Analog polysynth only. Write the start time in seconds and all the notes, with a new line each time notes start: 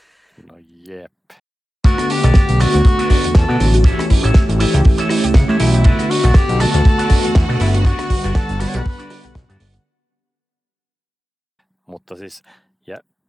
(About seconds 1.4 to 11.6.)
1.84 D3 A3 B3 F#5
2.59 D3 A3 B3 F#4
3.84 E3 A3 C#4 G4
4.59 E3 A3 C#4 G4
5.84 D3 A3 B3
6.59 D3 A3 B3 F#4
7.84 D3 G3 B3 F#5
8.59 D3 G3 B3 F#5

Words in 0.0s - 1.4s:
No jep,